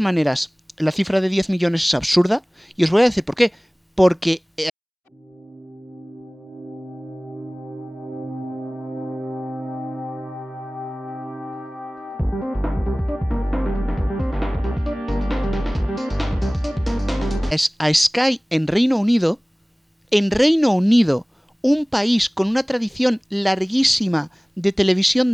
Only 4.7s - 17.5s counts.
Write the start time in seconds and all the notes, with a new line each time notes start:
5.09 C3 C4 D#4 G4 G5, tambourine
6.20 tambourine
7.09 tambourine
7.22 tambourine
7.53 tambourine
7.76 tambourine
7.98 tambourine
8.11 tambourine
8.42 tambourine
8.55 tambourine
8.65 tambourine
8.87 tambourine
9.00 tambourine
9.09 tambourine
9.31 tambourine
9.44 tambourine
9.53 tambourine
9.75 tambourine
9.88 tambourine
9.98 tambourine
10.20 tambourine
10.32 tambourine
10.42 tambourine
10.64 tambourine
10.77 tambourine
10.86 tambourine
11.08 tambourine
11.21 tambourine
11.30 tambourine
11.53 tambourine
11.65 tambourine
11.75 tambourine
11.97 tambourine
12.10 tambourine
12.19 G1 A#3 D4, kick, closed hi-hat, tambourine
12.32 G3
12.42 C4, closed hi-hat, tambourine
12.55 G1, closed hi-hat, tambourine
12.64 snare, closed hi-hat
12.77 kick
12.86 C2 G3, closed hi-hat, tambourine
12.99 kick, tambourine
13.08 D4, closed hi-hat, tambourine
13.21 kick
13.30 G1 A#3, snare, closed hi-hat, tambourine
13.43 tambourine
13.53 C4, snare, closed hi-hat
13.66 F1 G3, snare
13.75 G3, closed hi-hat, tambourine
13.88 snare, tambourine
13.97 G1, kick, closed hi-hat, tambourine
14.10 G3
14.19 C4, kick, closed hi-hat, tambourine
14.32 G1, snare, tambourine
14.42 snare, closed hi-hat
14.55 kick
14.64 C2 G3, closed hi-hat, tambourine
14.77 kick, tambourine
14.86 D4, closed hi-hat, tambourine
15.08 G1 A#3, closed hi-hat, tambourine
15.21 closed hi-hat, tambourine
15.31 C4, snare, closed hi-hat, tambourine
15.43 F1 G3, closed hi-hat
15.53 G3, snare, closed hi-hat, tambourine
15.66 snare, tambourine
15.75 G1, kick, closed hi-hat, tambourine
15.88 G3
15.97 C4, closed hi-hat, tambourine
16.10 G1, closed hi-hat, tambourine
16.20 snare, closed hi-hat
16.33 kick
16.42 C2 G3, closed hi-hat, tambourine
16.55 kick, tambourine
16.64 D4, closed hi-hat, tambourine
16.77 kick
16.86 G1 A#3, snare, closed hi-hat, tambourine
16.99 tambourine
17.08 C4, snare, closed hi-hat, tambourine
17.21 F1 G3, snare
17.31 G3, closed hi-hat, tambourine
17.43 snare, tambourine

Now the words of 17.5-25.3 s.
a Sky en Reino Unido, en Reino Unido, un país con una tradición larguísima de televisión